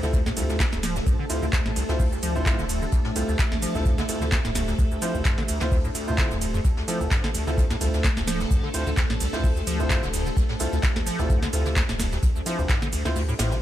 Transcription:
Already playing: A3 D4 G4 A4 C5 E5
0.03 D2 D3 C4 E4 F4 A4, snare, shaker
0.13 D2, kick, closed hi-hat, shaker
0.26 A2, snare, shaker
0.37 C2 D2 C4 E4 F4 A4, closed hi-hat, open hi-hat, ride, shaker
0.49 D2, snare, shaker
0.60 D2, kick, snare, clap, closed hi-hat, shaker
0.72 D1 D2, snare, shaker
0.83 F3, snare, closed hi-hat, open hi-hat, ride, shaker
0.96 D1, snare, shaker
1.06 D2 A2, kick, closed hi-hat, shaker
1.19 D3
1.30 D2 C4 E4 F4 C5, closed hi-hat, open hi-hat, ride, shaker
1.42 D2 D3, shaker
1.53 D2, kick, snare, clap, closed hi-hat, shaker
1.66 A1 A2, snare
1.76 C2, closed hi-hat, open hi-hat, ride, shaker
1.89 D2 C4 E4 F4 C5, snare, shaker
1.99 D2, kick, open hi-hat, shaker
2.12 D2, shaker
2.22 D2 F3, closed hi-hat, open hi-hat, ride, shaker
2.35 D1 C4 E4 F4 C5, shaker
2.46 A2, kick, snare, clap, closed hi-hat, shaker
2.59 D1 D3, snare, shaker
2.69 D2, closed hi-hat, open hi-hat, ride, shaker
2.82 D3, shaker
2.92 D2, kick, closed hi-hat, shaker
3.05 A2, snare
3.15 C2 C4 E4 F4 A4, closed hi-hat, open hi-hat, ride, shaker
3.29 D2, shaker
3.39 D2, kick, snare, clap, closed hi-hat, shaker
3.52 A1 D2, snare
3.62 F3, closed hi-hat, open hi-hat, ride, shaker
3.75 D1 D2 C4 E4 F4 A4, snare, shaker
3.86 A2, kick, closed hi-hat, shaker
3.98 D3, snare, shaker
4.09 D2 C4 E4 F4 A4, closed hi-hat, open hi-hat, ride, shaker
4.22 D3, snare, shaker
4.32 D2, kick, snare, clap, closed hi-hat, shaker
4.45 D1 A2, snare, shaker
4.55 C2, snare, closed hi-hat, open hi-hat, ride, shaker
4.67 D2, snare, shaker
4.79 D2, kick, closed hi-hat, shaker
4.91 D2, shaker
5.02 F3 C4 E4 F4 C5, closed hi-hat, open hi-hat, ride, shaker
5.15 D1 D2, shaker
5.25 A2, kick, snare, clap, closed hi-hat, shaker
5.38 A1 D3, snare
5.48 D2, closed hi-hat, open hi-hat, ride, shaker
5.60 D2 D3 C4 E4 F4 C5, snare, shaker
5.72 D2, kick, open hi-hat, shaker
5.84 A2, shaker
5.95 D2, open hi-hat, ride, shaker
6.08 D3 C4 E4 F4 C5, shaker
6.18 D3, kick, snare, clap, closed hi-hat, shaker
6.31 D1 D2, snare, shaker
6.41 D2, closed hi-hat, open hi-hat, ride, shaker
6.54 F2, shaker
6.64 D2 A3 A4, kick, closed hi-hat, shaker
6.77 D2, snare
6.88 F3 C4 E4 F4 A4, closed hi-hat, open hi-hat, ride, shaker
7.01 D1 D2, shaker
7.07 A5
7.11 A2, kick, snare, clap, closed hi-hat, shaker
7.24 A1 D3, snare
7.34 D2, closed hi-hat, open hi-hat, ride, shaker
7.47 D2 D3 C4 E4 F4 A4, snare, shaker
7.58 D2, kick, closed hi-hat, shaker
7.70 A2, snare, shaker
7.81 C2 D2 C4 E4 F4 A4, closed hi-hat, open hi-hat, ride, shaker
7.94 D2, snare, shaker
8.04 D2, kick, snare, clap, closed hi-hat, shaker
8.17 D1 D2, snare, shaker
8.27 F3, snare, closed hi-hat, open hi-hat, ride, shaker
8.40 D1, snare, shaker
8.51 D2 A2, kick, closed hi-hat, shaker
8.63 D3
8.74 D2 C4 E4 F4 C5, closed hi-hat, open hi-hat, ride, shaker
8.87 D2 D3, shaker
8.97 D2, kick, snare, clap, closed hi-hat, shaker
9.10 A1 A2, snare
9.20 C2, closed hi-hat, open hi-hat, ride, shaker
9.33 D2 C4 E4 F4 C5, snare, shaker
9.44 D2, kick, open hi-hat, shaker
9.56 D2, shaker
9.67 D2 F3, closed hi-hat, open hi-hat, ride, shaker
9.80 D1 C4 E4 F4 C5, shaker
9.90 A2, kick, snare, clap, closed hi-hat, shaker
10.03 D1 D3, snare, shaker
10.13 D2, closed hi-hat, open hi-hat, ride, shaker
10.26 D3, shaker
10.37 D2, kick, closed hi-hat, shaker
10.49 A2, snare
10.59 C2 C4 E4 F4 A4, closed hi-hat, open hi-hat, ride, shaker
10.73 D2, shaker
10.83 D2, kick, snare, clap, closed hi-hat, shaker
10.96 A1 D2, snare
11.06 F3, closed hi-hat, open hi-hat, ride, shaker
11.19 D1 D2 C4 E4 F4 A4, snare, shaker
11.30 A2, kick, closed hi-hat, shaker
11.42 D3, snare, shaker
11.52 D2 C4 E4 F4 A4, closed hi-hat, open hi-hat, ride, shaker
11.66 D3, snare, shaker
11.76 D2, kick, snare, clap, closed hi-hat, shaker
11.89 D1 A2, snare, shaker
12.00 C2, snare, closed hi-hat, open hi-hat, ride, shaker
12.12 D2, snare, shaker
12.22 D2, kick, closed hi-hat, shaker
12.36 D2, shaker
12.46 F3 C4 E4 F4 C5, closed hi-hat, open hi-hat, ride, shaker
12.59 D1 D2, shaker
12.69 A2, kick, snare, clap, closed hi-hat, shaker
12.82 A1 D3, snare, shaker
12.93 D2, closed hi-hat, open hi-hat, ride, shaker
13.05 D2 D3 C4 E4 F4 C5, snare, shaker
13.16 D2, open hi-hat, shaker
13.29 A2, shaker
13.39 A1 A2 C4 E4 F4 C5, snare, closed hi-hat, open hi-hat, ride, shaker
13.51 D3, snare, shaker

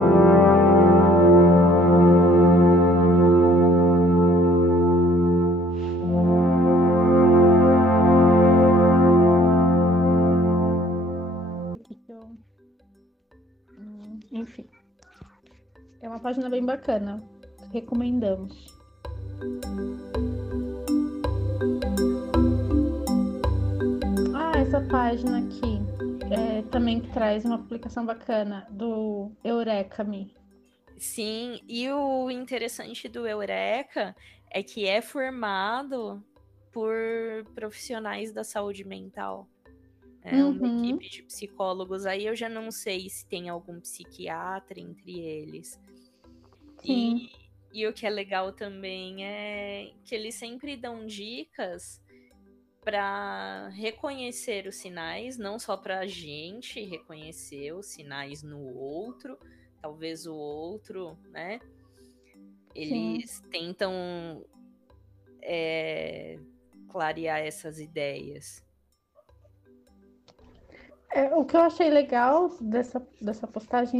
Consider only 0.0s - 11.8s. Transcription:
Already playing: F2 F3 G3 F4 A4
1.16 F3
6.01 F2 F3 A3 C4

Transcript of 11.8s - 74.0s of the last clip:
o que, que eu. Hum, enfim. É uma página bem bacana. Recomendamos. Ah, essa página aqui é, também traz uma publicação bacana do Eureka Me. Sim, e o interessante do Eureka é que é formado por profissionais da saúde mental. É uhum. uma equipe de psicólogos. Aí eu já não sei se tem algum psiquiatra entre eles. Sim. E, e o que é legal também é que eles sempre dão dicas para reconhecer os sinais, não só para a gente reconhecer os sinais no outro, talvez o outro, né? Eles Sim. tentam é, clarear essas ideias. É, o que eu achei legal dessa, dessa postagem